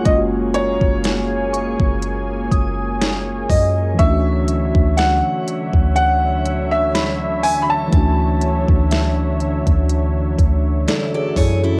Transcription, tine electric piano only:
0.01 G#3 F4
0.06 A#3 C#4
0.11 F4
0.17 F#4
3.94 E3 A3
3.99 C#4 D4
4.04 E4
4.11 F#4
7.88 E3 A3
7.93 C#4 D4
7.98 F#4
10.88 A4 D5
11.14 G#4 C#5
11.37 E4 A4
11.64 C#4 F#4

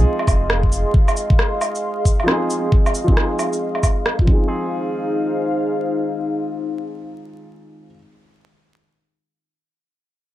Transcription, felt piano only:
Already playing: F3 C4 D#4 G#4
2.24 F3 C4
2.29 D#4 G#4
3.04 F3 C4
3.10 D#4 G#4
4.21 F3
4.25 C4 D#4
4.33 G#4

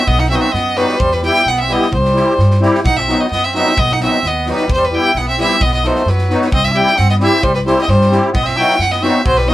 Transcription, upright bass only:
0.07 B1
0.53 F#2
1.00 E2
1.45 B1
1.92 C2
2.38 G2
2.84 B1
3.31 F#2
3.77 B1
4.23 D#2
4.68 E2
5.14 B1
5.60 B1
6.05 F#2
6.52 C2
6.99 G2
7.43 C2
7.88 G2
8.34 B1
8.79 F#2
9.26 B1

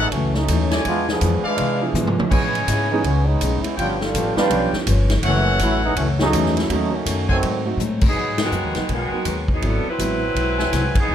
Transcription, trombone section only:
Already playing: E3 G#3 B3 D#4
0.11 E3 F#3 A3 C#4
0.35 F#3 A3 C#4 D#4
0.72 F#3 A3 C#4 E4
0.86 G#3 B3 D4 F4
1.10 F3 B3 D4 G#4
1.47 G#3 D4 F4 B4
2.29 E3 G#3 B3 C#4
2.69 G#3 B3 C#4 E4
2.91 G#3 B3 C#4 D#4
3.04 E3 G#3 B3 C#4
3.26 G#3 B3 C#4 D#4
3.63 G#3 B3 C#4 E4
3.78 G3 B3 D4 F4
4.00 G3 D4 F4 A4
4.37 G3 D4 F4 B4
5.26 E3 F#3 A3 C#4
5.62 F#3 A3 C#4 E4
5.83 E3 G#3 B3 D#4
5.97 E3 F#3 A3 C#4
6.21 F#3 A3 C#4 D#4
6.57 F#3 A3 C#4 E4
6.70 F#3 A3 C#4 D#4
6.93 D#3 F#3 A3 C#4
7.30 D#3 F#3 A3 C4

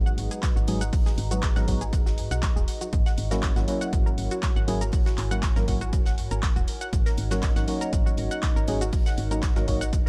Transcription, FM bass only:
Already playing: G#1
0.18 G#1
0.56 G#1
0.68 G#1
1.18 G#1
1.56 G#1
1.93 F#1
2.18 G#2
2.31 B1
2.56 D#1
2.93 G#1
3.18 G#1
3.56 G#1
3.93 G#1
4.18 G#1
4.56 G#1
4.68 G#1
5.18 G#1
5.56 G#1
5.93 F#1
6.18 G#2
6.31 G#1
6.56 D#1
6.93 G#1
7.18 G#1
7.56 G#1
7.93 G#1
8.18 G#1
8.56 G#1
8.68 G#1
9.18 G#1
9.56 G#1
9.93 F#1

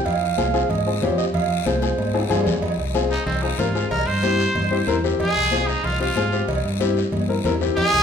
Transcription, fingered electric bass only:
0.05 F2
0.38 C2
0.70 G#2
1.02 F2
1.34 F2
1.66 C2
1.98 G#2
2.30 G2
2.46 F2
2.63 F2
2.78 C2
3.26 C2
3.59 G#2
3.91 C2
4.07 G2
4.56 G2
4.87 E2
5.20 F2
5.36 C2
5.84 C2
6.16 G#2
6.48 C2
6.64 G2
7.13 G2
7.44 E2
7.77 F2
7.93 C2

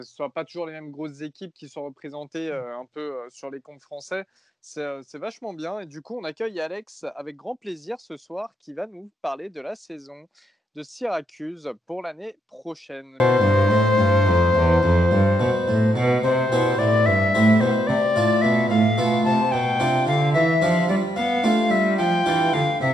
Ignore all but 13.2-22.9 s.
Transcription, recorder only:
Already playing: C5
16.23 C5
16.79 D5
17.06 E5
17.61 C5
17.87 D5
18.42 E5
18.70 F5
19.25 A5
19.52 G5
20.08 F5
20.33 E5
20.89 D5
21.16 F5
21.71 E5
21.97 G5
22.54 F5
22.81 E5

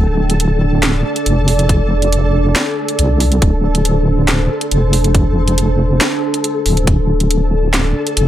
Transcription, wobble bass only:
Already playing: D1
1.26 F1
2.99 C2
3.42 D1
4.71 F1
6.66 D1
6.87 D1
8.17 F1

